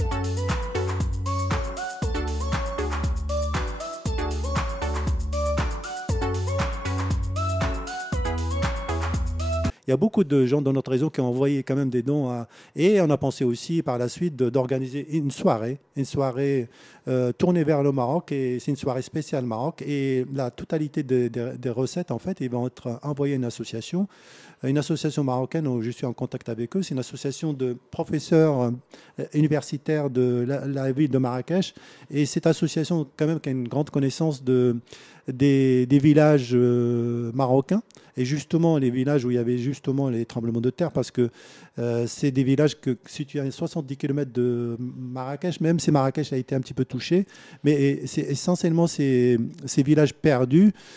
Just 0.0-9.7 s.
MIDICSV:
0, 0, Header, 1, 5, 480
1, 0, Start_track
1, 0, Key_signature, 3, "minor"
1, 0, Tempo, 508475
1, 1908, Time_signature, 4, 2, 24, 8
1, 9158, End_track
2, 0, Start_track
2, 0, Title_t, "Digital synth lead"
2, 0, Program_c, 0, 84
2, 0, Note_on_c, 0, 69, 107
2, 160, Note_off_c, 0, 69, 0
2, 346, Note_on_c, 0, 71, 79
2, 686, Note_off_c, 0, 71, 0
2, 1186, Note_on_c, 0, 73, 80
2, 1360, Note_off_c, 0, 73, 0
2, 1427, Note_on_c, 0, 73, 84
2, 1514, Note_off_c, 0, 73, 0
2, 1667, Note_on_c, 0, 78, 81
2, 1754, Note_off_c, 0, 78, 0
2, 1906, Note_on_c, 0, 69, 108
2, 2080, Note_off_c, 0, 69, 0
2, 2268, Note_on_c, 0, 73, 86
2, 2607, Note_off_c, 0, 73, 0
2, 3108, Note_on_c, 0, 74, 85
2, 3282, Note_off_c, 0, 74, 0
2, 3347, Note_on_c, 0, 74, 75
2, 3434, Note_off_c, 0, 74, 0
2, 3587, Note_on_c, 0, 76, 74
2, 3674, Note_off_c, 0, 76, 0
2, 3825, Note_on_c, 0, 69, 107
2, 4000, Note_off_c, 0, 69, 0
2, 4188, Note_on_c, 0, 73, 78
2, 4526, Note_off_c, 0, 73, 0
2, 5028, Note_on_c, 0, 74, 81
2, 5201, Note_off_c, 0, 74, 0
2, 5267, Note_on_c, 0, 74, 86
2, 5354, Note_off_c, 0, 74, 0
2, 5507, Note_on_c, 0, 78, 81
2, 5594, Note_off_c, 0, 78, 0
2, 5747, Note_on_c, 0, 69, 101
2, 5921, Note_off_c, 0, 69, 0
2, 6107, Note_on_c, 0, 73, 82
2, 6446, Note_off_c, 0, 73, 0
2, 6946, Note_on_c, 0, 76, 88
2, 7120, Note_off_c, 0, 76, 0
2, 7186, Note_on_c, 0, 76, 78
2, 7274, Note_off_c, 0, 76, 0
2, 7427, Note_on_c, 0, 78, 76
2, 7514, Note_off_c, 0, 78, 0
2, 7666, Note_on_c, 0, 71, 116
2, 7840, Note_off_c, 0, 71, 0
2, 8028, Note_on_c, 0, 73, 75
2, 8366, Note_off_c, 0, 73, 0
2, 8867, Note_on_c, 0, 76, 84
2, 9041, Note_off_c, 0, 76, 0
2, 9108, Note_on_c, 0, 76, 80
2, 9158, Note_off_c, 0, 76, 0
2, 9158, End_track
3, 0, Start_track
3, 0, Title_t, "Synth pluck"
3, 0, Program_c, 1, 84
3, 106, Note_on_c, 1, 61, 83
3, 108, Note_on_c, 1, 66, 80
3, 111, Note_on_c, 1, 69, 95
3, 503, Note_off_c, 1, 61, 0
3, 504, Note_off_c, 1, 66, 0
3, 506, Note_off_c, 1, 69, 0
3, 705, Note_on_c, 1, 61, 73
3, 707, Note_on_c, 1, 66, 68
3, 710, Note_on_c, 1, 69, 86
3, 1182, Note_off_c, 1, 61, 0
3, 1183, Note_off_c, 1, 66, 0
3, 1185, Note_off_c, 1, 69, 0
3, 1424, Note_on_c, 1, 61, 75
3, 1427, Note_on_c, 1, 66, 70
3, 1429, Note_on_c, 1, 69, 84
3, 1822, Note_off_c, 1, 61, 0
3, 1824, Note_off_c, 1, 66, 0
3, 1825, Note_off_c, 1, 69, 0
3, 2025, Note_on_c, 1, 62, 92
3, 2027, Note_on_c, 1, 66, 81
3, 2029, Note_on_c, 1, 69, 98
3, 2423, Note_off_c, 1, 62, 0
3, 2424, Note_off_c, 1, 66, 0
3, 2425, Note_off_c, 1, 69, 0
3, 2625, Note_on_c, 1, 62, 77
3, 2628, Note_on_c, 1, 66, 66
3, 2630, Note_on_c, 1, 68, 84
3, 3102, Note_off_c, 1, 62, 0
3, 3103, Note_off_c, 1, 66, 0
3, 3104, Note_off_c, 1, 68, 0
3, 3345, Note_on_c, 1, 62, 88
3, 3347, Note_on_c, 1, 66, 80
3, 3349, Note_on_c, 1, 71, 97
3, 3743, Note_off_c, 1, 62, 0
3, 3744, Note_off_c, 1, 66, 0
3, 3745, Note_off_c, 1, 71, 0
3, 3947, Note_on_c, 1, 62, 85
3, 3949, Note_on_c, 1, 66, 78
3, 3951, Note_on_c, 1, 68, 92
3, 4344, Note_off_c, 1, 62, 0
3, 4345, Note_off_c, 1, 66, 0
3, 4346, Note_off_c, 1, 68, 0
3, 4546, Note_on_c, 1, 62, 74
3, 4548, Note_on_c, 1, 66, 71
3, 4550, Note_on_c, 1, 69, 79
3, 5022, Note_off_c, 1, 62, 0
3, 5023, Note_off_c, 1, 66, 0
3, 5024, Note_off_c, 1, 69, 0
3, 5267, Note_on_c, 1, 62, 75
3, 5269, Note_on_c, 1, 66, 69
3, 5272, Note_on_c, 1, 69, 81
3, 5664, Note_off_c, 1, 62, 0
3, 5665, Note_off_c, 1, 66, 0
3, 5666, Note_off_c, 1, 69, 0
3, 5866, Note_on_c, 1, 61, 87
3, 5869, Note_on_c, 1, 66, 80
3, 5871, Note_on_c, 1, 69, 97
3, 6263, Note_off_c, 1, 61, 0
3, 6265, Note_off_c, 1, 66, 0
3, 6266, Note_off_c, 1, 69, 0
3, 6467, Note_on_c, 1, 61, 78
3, 6470, Note_on_c, 1, 66, 69
3, 6472, Note_on_c, 1, 71, 80
3, 6943, Note_off_c, 1, 61, 0
3, 6944, Note_off_c, 1, 66, 0
3, 6945, Note_off_c, 1, 71, 0
3, 7187, Note_on_c, 1, 61, 89
3, 7189, Note_on_c, 1, 66, 82
3, 7191, Note_on_c, 1, 69, 100
3, 7584, Note_off_c, 1, 61, 0
3, 7585, Note_off_c, 1, 66, 0
3, 7586, Note_off_c, 1, 69, 0
3, 7786, Note_on_c, 1, 59, 82
3, 7790, Note_on_c, 1, 64, 80
3, 7791, Note_on_c, 1, 68, 93
3, 8183, Note_off_c, 1, 59, 0
3, 8185, Note_off_c, 1, 64, 0
3, 8186, Note_off_c, 1, 68, 0
3, 8387, Note_on_c, 1, 59, 73
3, 8389, Note_on_c, 1, 64, 65
3, 8391, Note_on_c, 1, 68, 84
3, 8863, Note_off_c, 1, 59, 0
3, 8864, Note_off_c, 1, 64, 0
3, 8865, Note_off_c, 1, 68, 0
3, 9106, Note_on_c, 1, 59, 76
3, 9109, Note_on_c, 1, 64, 68
3, 9111, Note_on_c, 1, 68, 82
3, 9158, Note_off_c, 1, 59, 0
3, 9158, Note_off_c, 1, 64, 0
3, 9158, Note_off_c, 1, 68, 0
3, 9158, End_track
4, 0, Start_track
4, 0, Title_t, "Sub bass"
4, 0, Program_c, 2, 38
4, 108, Note_on_c, 2, 42, 92
4, 504, Note_off_c, 2, 42, 0
4, 707, Note_on_c, 2, 42, 87
4, 1500, Note_off_c, 2, 42, 0
4, 1908, Note_on_c, 2, 38, 114
4, 1987, Note_off_c, 2, 38, 0
4, 2028, Note_on_c, 2, 38, 86
4, 2424, Note_off_c, 2, 38, 0
4, 2628, Note_on_c, 2, 38, 90
4, 3421, Note_off_c, 2, 38, 0
4, 3828, Note_on_c, 2, 38, 113
4, 3907, Note_off_c, 2, 38, 0
4, 3949, Note_on_c, 2, 38, 87
4, 4345, Note_off_c, 2, 38, 0
4, 4548, Note_on_c, 2, 38, 92
4, 5341, Note_off_c, 2, 38, 0
4, 5749, Note_on_c, 2, 42, 116
4, 5828, Note_off_c, 2, 42, 0
4, 5868, Note_on_c, 2, 42, 90
4, 6265, Note_off_c, 2, 42, 0
4, 6469, Note_on_c, 2, 42, 90
4, 7262, Note_off_c, 2, 42, 0
4, 7669, Note_on_c, 2, 40, 114
4, 7748, Note_off_c, 2, 40, 0
4, 7788, Note_on_c, 2, 40, 92
4, 8184, Note_off_c, 2, 40, 0
4, 8389, Note_on_c, 2, 40, 92
4, 9158, Note_off_c, 2, 40, 0
4, 9158, End_track
5, 0, Start_track
5, 0, Title_t, "Drums"
5, 109, Note_on_c, 9, 82, 65
5, 203, Note_off_c, 9, 82, 0
5, 229, Note_on_c, 9, 46, 75
5, 229, Note_on_c, 9, 82, 54
5, 323, Note_off_c, 9, 46, 0
5, 323, Note_off_c, 9, 82, 0
5, 347, Note_on_c, 9, 82, 84
5, 441, Note_off_c, 9, 82, 0
5, 466, Note_on_c, 9, 42, 86
5, 466, Note_on_c, 9, 82, 86
5, 468, Note_on_c, 9, 38, 96
5, 468, Note_on_c, 9, 39, 118
5, 469, Note_on_c, 9, 36, 116
5, 560, Note_off_c, 9, 42, 0
5, 560, Note_off_c, 9, 82, 0
5, 562, Note_off_c, 9, 38, 0
5, 562, Note_off_c, 9, 39, 0
5, 563, Note_off_c, 9, 36, 0
5, 589, Note_on_c, 9, 82, 53
5, 683, Note_off_c, 9, 82, 0
5, 710, Note_on_c, 9, 46, 74
5, 710, Note_on_c, 9, 82, 51
5, 805, Note_off_c, 9, 46, 0
5, 805, Note_off_c, 9, 82, 0
5, 830, Note_on_c, 9, 82, 64
5, 831, Note_on_c, 9, 39, 67
5, 924, Note_off_c, 9, 82, 0
5, 925, Note_off_c, 9, 39, 0
5, 946, Note_on_c, 9, 36, 117
5, 948, Note_on_c, 9, 42, 78
5, 948, Note_on_c, 9, 82, 76
5, 1040, Note_off_c, 9, 36, 0
5, 1043, Note_off_c, 9, 42, 0
5, 1043, Note_off_c, 9, 82, 0
5, 1067, Note_on_c, 9, 82, 53
5, 1161, Note_off_c, 9, 82, 0
5, 1188, Note_on_c, 9, 46, 70
5, 1188, Note_on_c, 9, 82, 48
5, 1283, Note_off_c, 9, 46, 0
5, 1283, Note_off_c, 9, 82, 0
5, 1310, Note_on_c, 9, 82, 78
5, 1404, Note_off_c, 9, 82, 0
5, 1427, Note_on_c, 9, 42, 76
5, 1427, Note_on_c, 9, 82, 76
5, 1430, Note_on_c, 9, 36, 127
5, 1430, Note_on_c, 9, 39, 127
5, 1431, Note_on_c, 9, 38, 106
5, 1521, Note_off_c, 9, 42, 0
5, 1521, Note_off_c, 9, 82, 0
5, 1525, Note_off_c, 9, 36, 0
5, 1525, Note_off_c, 9, 38, 0
5, 1525, Note_off_c, 9, 39, 0
5, 1546, Note_on_c, 9, 82, 61
5, 1641, Note_off_c, 9, 82, 0
5, 1670, Note_on_c, 9, 46, 88
5, 1670, Note_on_c, 9, 82, 65
5, 1764, Note_off_c, 9, 46, 0
5, 1764, Note_off_c, 9, 82, 0
5, 1789, Note_on_c, 9, 82, 81
5, 1883, Note_off_c, 9, 82, 0
5, 1908, Note_on_c, 9, 36, 110
5, 1909, Note_on_c, 9, 42, 90
5, 1909, Note_on_c, 9, 82, 88
5, 2002, Note_off_c, 9, 36, 0
5, 2003, Note_off_c, 9, 42, 0
5, 2003, Note_off_c, 9, 82, 0
5, 2029, Note_on_c, 9, 82, 60
5, 2123, Note_off_c, 9, 82, 0
5, 2148, Note_on_c, 9, 46, 75
5, 2148, Note_on_c, 9, 82, 53
5, 2243, Note_off_c, 9, 46, 0
5, 2243, Note_off_c, 9, 82, 0
5, 2267, Note_on_c, 9, 82, 80
5, 2362, Note_off_c, 9, 82, 0
5, 2386, Note_on_c, 9, 42, 84
5, 2386, Note_on_c, 9, 82, 87
5, 2388, Note_on_c, 9, 38, 91
5, 2388, Note_on_c, 9, 39, 113
5, 2389, Note_on_c, 9, 36, 119
5, 2480, Note_off_c, 9, 42, 0
5, 2480, Note_off_c, 9, 82, 0
5, 2482, Note_off_c, 9, 39, 0
5, 2483, Note_off_c, 9, 36, 0
5, 2483, Note_off_c, 9, 38, 0
5, 2509, Note_on_c, 9, 82, 54
5, 2603, Note_off_c, 9, 82, 0
5, 2630, Note_on_c, 9, 46, 73
5, 2630, Note_on_c, 9, 82, 54
5, 2725, Note_off_c, 9, 46, 0
5, 2725, Note_off_c, 9, 82, 0
5, 2749, Note_on_c, 9, 82, 64
5, 2750, Note_on_c, 9, 39, 72
5, 2843, Note_off_c, 9, 82, 0
5, 2845, Note_off_c, 9, 39, 0
5, 2866, Note_on_c, 9, 36, 117
5, 2868, Note_on_c, 9, 42, 75
5, 2868, Note_on_c, 9, 82, 78
5, 2960, Note_off_c, 9, 36, 0
5, 2962, Note_off_c, 9, 42, 0
5, 2962, Note_off_c, 9, 82, 0
5, 2987, Note_on_c, 9, 82, 52
5, 3081, Note_off_c, 9, 82, 0
5, 3108, Note_on_c, 9, 46, 65
5, 3108, Note_on_c, 9, 82, 48
5, 3202, Note_off_c, 9, 46, 0
5, 3202, Note_off_c, 9, 82, 0
5, 3229, Note_on_c, 9, 82, 75
5, 3324, Note_off_c, 9, 82, 0
5, 3347, Note_on_c, 9, 42, 77
5, 3347, Note_on_c, 9, 82, 79
5, 3350, Note_on_c, 9, 39, 127
5, 3351, Note_on_c, 9, 36, 127
5, 3351, Note_on_c, 9, 38, 100
5, 3441, Note_off_c, 9, 42, 0
5, 3441, Note_off_c, 9, 82, 0
5, 3445, Note_off_c, 9, 36, 0
5, 3445, Note_off_c, 9, 38, 0
5, 3445, Note_off_c, 9, 39, 0
5, 3466, Note_on_c, 9, 82, 63
5, 3561, Note_off_c, 9, 82, 0
5, 3589, Note_on_c, 9, 46, 86
5, 3589, Note_on_c, 9, 82, 63
5, 3684, Note_off_c, 9, 46, 0
5, 3684, Note_off_c, 9, 82, 0
5, 3709, Note_on_c, 9, 82, 80
5, 3803, Note_off_c, 9, 82, 0
5, 3828, Note_on_c, 9, 36, 111
5, 3828, Note_on_c, 9, 42, 89
5, 3828, Note_on_c, 9, 82, 88
5, 3923, Note_off_c, 9, 36, 0
5, 3923, Note_off_c, 9, 42, 0
5, 3923, Note_off_c, 9, 82, 0
5, 3949, Note_on_c, 9, 82, 64
5, 4043, Note_off_c, 9, 82, 0
5, 4068, Note_on_c, 9, 46, 72
5, 4068, Note_on_c, 9, 82, 56
5, 4162, Note_off_c, 9, 46, 0
5, 4162, Note_off_c, 9, 82, 0
5, 4188, Note_on_c, 9, 82, 80
5, 4282, Note_off_c, 9, 82, 0
5, 4307, Note_on_c, 9, 42, 88
5, 4307, Note_on_c, 9, 82, 87
5, 4309, Note_on_c, 9, 36, 123
5, 4309, Note_on_c, 9, 38, 93
5, 4309, Note_on_c, 9, 39, 117
5, 4401, Note_off_c, 9, 42, 0
5, 4401, Note_off_c, 9, 82, 0
5, 4403, Note_off_c, 9, 38, 0
5, 4403, Note_off_c, 9, 39, 0
5, 4404, Note_off_c, 9, 36, 0
5, 4429, Note_on_c, 9, 82, 53
5, 4524, Note_off_c, 9, 82, 0
5, 4551, Note_on_c, 9, 46, 71
5, 4551, Note_on_c, 9, 82, 53
5, 4646, Note_off_c, 9, 46, 0
5, 4646, Note_off_c, 9, 82, 0
5, 4669, Note_on_c, 9, 82, 66
5, 4671, Note_on_c, 9, 39, 69
5, 4764, Note_off_c, 9, 82, 0
5, 4765, Note_off_c, 9, 39, 0
5, 4787, Note_on_c, 9, 36, 119
5, 4789, Note_on_c, 9, 42, 77
5, 4789, Note_on_c, 9, 82, 79
5, 4881, Note_off_c, 9, 36, 0
5, 4883, Note_off_c, 9, 42, 0
5, 4883, Note_off_c, 9, 82, 0
5, 4908, Note_on_c, 9, 82, 52
5, 5002, Note_off_c, 9, 82, 0
5, 5029, Note_on_c, 9, 46, 68
5, 5029, Note_on_c, 9, 82, 50
5, 5123, Note_off_c, 9, 46, 0
5, 5123, Note_off_c, 9, 82, 0
5, 5150, Note_on_c, 9, 82, 80
5, 5244, Note_off_c, 9, 82, 0
5, 5268, Note_on_c, 9, 42, 74
5, 5268, Note_on_c, 9, 82, 78
5, 5271, Note_on_c, 9, 36, 127
5, 5272, Note_on_c, 9, 38, 100
5, 5272, Note_on_c, 9, 39, 122
5, 5362, Note_off_c, 9, 42, 0
5, 5362, Note_off_c, 9, 82, 0
5, 5366, Note_off_c, 9, 36, 0
5, 5366, Note_off_c, 9, 38, 0
5, 5366, Note_off_c, 9, 39, 0
5, 5387, Note_on_c, 9, 82, 61
5, 5481, Note_off_c, 9, 82, 0
5, 5510, Note_on_c, 9, 46, 87
5, 5510, Note_on_c, 9, 82, 62
5, 5605, Note_off_c, 9, 46, 0
5, 5605, Note_off_c, 9, 82, 0
5, 5629, Note_on_c, 9, 82, 84
5, 5724, Note_off_c, 9, 82, 0
5, 5749, Note_on_c, 9, 36, 109
5, 5749, Note_on_c, 9, 42, 88
5, 5749, Note_on_c, 9, 82, 89
5, 5843, Note_off_c, 9, 36, 0
5, 5843, Note_off_c, 9, 42, 0
5, 5843, Note_off_c, 9, 82, 0
5, 5870, Note_on_c, 9, 82, 64
5, 5964, Note_off_c, 9, 82, 0
5, 5989, Note_on_c, 9, 46, 76
5, 5989, Note_on_c, 9, 82, 55
5, 6083, Note_off_c, 9, 46, 0
5, 6083, Note_off_c, 9, 82, 0
5, 6108, Note_on_c, 9, 82, 81
5, 6202, Note_off_c, 9, 82, 0
5, 6227, Note_on_c, 9, 42, 88
5, 6227, Note_on_c, 9, 82, 86
5, 6228, Note_on_c, 9, 39, 116
5, 6229, Note_on_c, 9, 38, 88
5, 6230, Note_on_c, 9, 36, 116
5, 6321, Note_off_c, 9, 42, 0
5, 6321, Note_off_c, 9, 82, 0
5, 6323, Note_off_c, 9, 38, 0
5, 6323, Note_off_c, 9, 39, 0
5, 6324, Note_off_c, 9, 36, 0
5, 6350, Note_on_c, 9, 82, 53
5, 6444, Note_off_c, 9, 82, 0
5, 6471, Note_on_c, 9, 46, 75
5, 6471, Note_on_c, 9, 82, 53
5, 6565, Note_off_c, 9, 46, 0
5, 6565, Note_off_c, 9, 82, 0
5, 6590, Note_on_c, 9, 82, 61
5, 6591, Note_on_c, 9, 39, 67
5, 6684, Note_off_c, 9, 82, 0
5, 6686, Note_off_c, 9, 39, 0
5, 6707, Note_on_c, 9, 36, 114
5, 6709, Note_on_c, 9, 42, 79
5, 6709, Note_on_c, 9, 82, 79
5, 6801, Note_off_c, 9, 36, 0
5, 6803, Note_off_c, 9, 42, 0
5, 6803, Note_off_c, 9, 82, 0
5, 6827, Note_on_c, 9, 82, 51
5, 6921, Note_off_c, 9, 82, 0
5, 6948, Note_on_c, 9, 46, 69
5, 6948, Note_on_c, 9, 82, 47
5, 7043, Note_off_c, 9, 46, 0
5, 7043, Note_off_c, 9, 82, 0
5, 7070, Note_on_c, 9, 82, 76
5, 7164, Note_off_c, 9, 82, 0
5, 7187, Note_on_c, 9, 42, 77
5, 7187, Note_on_c, 9, 82, 77
5, 7191, Note_on_c, 9, 36, 124
5, 7191, Note_on_c, 9, 38, 102
5, 7191, Note_on_c, 9, 39, 127
5, 7282, Note_off_c, 9, 42, 0
5, 7282, Note_off_c, 9, 82, 0
5, 7286, Note_off_c, 9, 36, 0
5, 7286, Note_off_c, 9, 38, 0
5, 7286, Note_off_c, 9, 39, 0
5, 7307, Note_on_c, 9, 82, 61
5, 7401, Note_off_c, 9, 82, 0
5, 7430, Note_on_c, 9, 46, 87
5, 7430, Note_on_c, 9, 82, 59
5, 7525, Note_off_c, 9, 46, 0
5, 7525, Note_off_c, 9, 82, 0
5, 7550, Note_on_c, 9, 82, 82
5, 7644, Note_off_c, 9, 82, 0
5, 7669, Note_on_c, 9, 36, 110
5, 7670, Note_on_c, 9, 42, 87
5, 7670, Note_on_c, 9, 82, 86
5, 7763, Note_off_c, 9, 36, 0
5, 7764, Note_off_c, 9, 42, 0
5, 7764, Note_off_c, 9, 82, 0
5, 7790, Note_on_c, 9, 82, 61
5, 7884, Note_off_c, 9, 82, 0
5, 7909, Note_on_c, 9, 46, 75
5, 7909, Note_on_c, 9, 82, 54
5, 8004, Note_off_c, 9, 46, 0
5, 8004, Note_off_c, 9, 82, 0
5, 8028, Note_on_c, 9, 82, 78
5, 8123, Note_off_c, 9, 82, 0
5, 8147, Note_on_c, 9, 42, 91
5, 8147, Note_on_c, 9, 82, 86
5, 8149, Note_on_c, 9, 38, 91
5, 8149, Note_on_c, 9, 39, 120
5, 8150, Note_on_c, 9, 36, 119
5, 8241, Note_off_c, 9, 42, 0
5, 8241, Note_off_c, 9, 82, 0
5, 8243, Note_off_c, 9, 38, 0
5, 8243, Note_off_c, 9, 39, 0
5, 8244, Note_off_c, 9, 36, 0
5, 8270, Note_on_c, 9, 82, 54
5, 8364, Note_off_c, 9, 82, 0
5, 8391, Note_on_c, 9, 46, 76
5, 8391, Note_on_c, 9, 82, 54
5, 8486, Note_off_c, 9, 46, 0
5, 8486, Note_off_c, 9, 82, 0
5, 8510, Note_on_c, 9, 82, 65
5, 8511, Note_on_c, 9, 39, 71
5, 8605, Note_off_c, 9, 82, 0
5, 8606, Note_off_c, 9, 39, 0
5, 8627, Note_on_c, 9, 36, 118
5, 8629, Note_on_c, 9, 42, 80
5, 8629, Note_on_c, 9, 82, 78
5, 8721, Note_off_c, 9, 36, 0
5, 8724, Note_off_c, 9, 42, 0
5, 8724, Note_off_c, 9, 82, 0
5, 8747, Note_on_c, 9, 82, 49
5, 8841, Note_off_c, 9, 82, 0
5, 8869, Note_on_c, 9, 46, 69
5, 8869, Note_on_c, 9, 82, 51
5, 8963, Note_off_c, 9, 46, 0
5, 8963, Note_off_c, 9, 82, 0
5, 8991, Note_on_c, 9, 82, 81
5, 9085, Note_off_c, 9, 82, 0
5, 9108, Note_on_c, 9, 38, 67
5, 9108, Note_on_c, 9, 42, 80
5, 9108, Note_on_c, 9, 82, 75
5, 9111, Note_on_c, 9, 36, 127
5, 9158, Note_off_c, 9, 36, 0
5, 9158, Note_off_c, 9, 38, 0
5, 9158, Note_off_c, 9, 42, 0
5, 9158, Note_off_c, 9, 82, 0
5, 9158, End_track
0, 0, End_of_file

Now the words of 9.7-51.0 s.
il y a beaucoup de gens dans notre réseau qui ont envoyé quand même des dons et on a pensé aussi par la suite d'organiser une soirée, une soirée euh, tournée vers le Maroc et c'est une soirée spéciale Maroc et la totalité des- des- recettes en fait, ils vont être envoyées à une association une association marocaine où je suis en contact avec eux. C'est une association de professeurs euh, universitaires de la, la ville de Marrakech. Et cette association, quand même, qui a une grande connaissance de, des, villages euh, marocains. Et justement, les villages où il y avait justement les tremblements de terre, parce que euh, c'est des villages que situés à 70 km de Marrakech, même si Marrakech a été un petit peu touché, mais c'est essentiellement ces, ces villages perdus